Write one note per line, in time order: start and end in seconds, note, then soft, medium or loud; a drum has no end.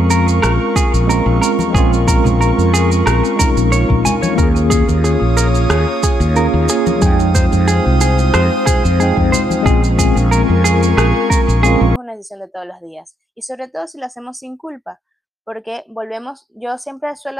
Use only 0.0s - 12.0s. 0.00 0.38 F2 medium
0.00 1.04 G#3 medium
0.00 1.05 C4 medium
0.00 1.06 C#4 medium
0.00 1.07 F4 medium
0.00 11.96 F4 medium
0.00 4.35 A#4 medium
0.00 4.35 C#6 medium
0.10 0.26 A#4 medium
0.10 shaker medium
0.28 shaker soft
0.42 0.57 A#1 medium
0.42 0.52 A#4 medium
0.42 cross-stick medium
0.42 shaker soft
0.76 0.92 G#4 medium
0.76 kick loud
0.76 shaker medium
0.94 1.19 A#1 medium
0.94 shaker soft
1.07 1.69 G#3 medium
1.07 1.71 C4 medium
1.07 1.71 C#4 medium
1.07 1.72 F4 medium
1.07 1.25 A#4 medium
1.07 shaker soft
1.26 1.38 A#1 loud
1.42 1.51 A#4 medium
1.42 shaker medium
1.59 high conga loud
1.59 shaker soft
1.70 3.34 G#3 medium
1.70 3.36 C4 medium
1.74 2.19 A#1 medium
1.74 3.37 C#4 medium
1.74 3.38 F4 loud
1.74 1.90 G#4 loud
1.74 kick loud
1.74 shaker soft
1.93 shaker soft
2.08 2.23 A#4 medium
2.08 kick loud
2.08 shaker medium
2.25 2.51 A#1 medium
2.25 low conga medium
2.25 shaker soft
2.41 2.50 A#4 medium
2.41 shaker soft
2.58 3.01 F2 medium
2.58 shaker soft
2.74 2.89 G#4 loud
2.74 shaker medium
2.92 shaker soft
3.06 3.20 A#1 medium
3.06 3.22 A#4 medium
3.06 cross-stick medium
3.06 shaker soft
3.25 shaker soft
3.36 4.33 G#3 medium
3.36 3.49 A#4 medium
3.36 kick loud
3.36 high conga medium
3.36 low conga medium
3.36 shaker medium
3.41 4.35 C#4 medium
3.41 4.37 D#4 medium
3.57 3.83 A#1 medium
3.57 shaker soft
3.72 3.88 C#5 medium
3.72 shaker soft
3.90 4.02 A#1 loud
3.90 kick medium
4.05 4.15 G#5 medium
4.05 low conga medium
4.05 shaker medium
4.22 4.37 C#5 medium
4.22 high conga medium
4.22 shaker soft
4.35 4.83 D#2 loud
4.35 6.31 A#3 medium
4.35 6.32 C#4 medium
4.35 4.48 A#4 medium
4.35 6.99 C#5 medium
4.35 6.99 D#6 medium
4.35 kick loud
4.35 shaker soft
4.40 6.33 F4 medium
4.40 6.35 G#4 medium
4.56 shaker soft
4.70 4.87 G#4 medium
4.70 kick loud
4.70 shaker medium
4.89 5.15 D#2 medium
4.89 shaker soft
5.04 5.21 G#4 medium
5.04 shaker soft
5.21 5.65 A#1 medium
5.37 5.47 A#4 medium
5.37 shaker medium
5.55 shaker soft
5.70 5.84 D#2 medium
5.70 5.86 G#4 loud
5.70 cross-stick medium
5.70 shaker soft
6.03 6.20 G#4 medium
6.03 kick loud
6.03 shaker medium
6.20 6.46 D#2 medium
6.20 shaker soft
6.34 6.97 A#3 medium
6.34 6.98 C#4 medium
6.34 6.99 F4 medium
6.34 6.99 G#4 medium
6.34 6.46 A#4 medium
6.34 shaker soft
6.54 6.66 D#2 loud
6.69 6.85 G#4 loud
6.69 shaker medium
6.87 high conga loud
6.87 shaker soft
6.98 7.47 F2 loud
6.98 8.94 G#3 medium
6.98 8.96 C4 medium
6.98 7.19 G#4 medium
6.98 shaker soft
7.02 8.97 D#4 medium
7.02 9.64 C5 medium
7.02 8.98 G5 loud
7.02 9.64 D#6 medium
7.02 kick loud
7.20 shaker soft
7.35 7.44 C5 medium
7.35 kick medium
7.35 shaker medium
7.53 7.78 F2 medium
7.53 shaker soft
7.68 7.84 G#4 loud
7.68 shaker soft
7.86 8.29 C2 medium
8.01 8.18 G#4 medium
8.01 shaker medium
8.19 shaker soft
8.34 8.48 F2 medium
8.34 8.44 C5 medium
8.34 cross-stick medium
8.34 shaker soft
8.66 8.82 G#4 loud
8.66 kick medium
8.66 low conga medium
8.66 shaker medium
8.85 9.11 F2 medium
8.85 shaker soft
8.99 9.62 G#3 medium
8.99 9.62 C4 medium
8.99 9.63 D#4 medium
8.99 9.17 G#4 medium
8.99 9.64 G5 medium
8.99 shaker soft
9.17 9.30 F2 loud
9.17 kick medium
9.32 9.42 C5 medium
9.32 low conga medium
9.32 shaker medium
9.50 high conga medium
9.50 shaker soft
9.63 10.10 A#1 loud
9.63 11.59 G#3 medium
9.63 11.60 C4 medium
9.63 9.82 G#4 loud
9.63 11.96 G#5 medium
9.63 11.96 C#6 medium
9.63 kick loud
9.63 shaker soft
9.67 11.61 C#4 medium
9.67 11.62 F4 loud
9.67 11.96 A#4 medium
9.84 shaker soft
9.99 10.15 G#4 medium
9.99 kick loud
9.99 shaker medium
10.16 10.42 A#1 medium
10.16 shaker soft
10.31 10.41 A#4 medium
10.31 shaker soft
10.49 10.93 F2 medium
10.64 10.80 G#4 loud
10.64 shaker medium
10.83 shaker soft
10.97 11.11 A#1 medium
10.97 11.14 G#4 medium
10.97 cross-stick medium
10.97 shaker soft
11.30 11.40 A#4 medium
11.30 kick medium
11.30 shaker medium
11.48 11.74 A#1 medium
11.48 shaker soft
11.62 11.96 G#3 medium
11.62 11.96 C4 medium
11.62 11.96 C#4 medium
11.62 11.96 F4 medium
11.62 11.79 G#4 loud
11.62 shaker soft
11.81 11.93 A#1 loud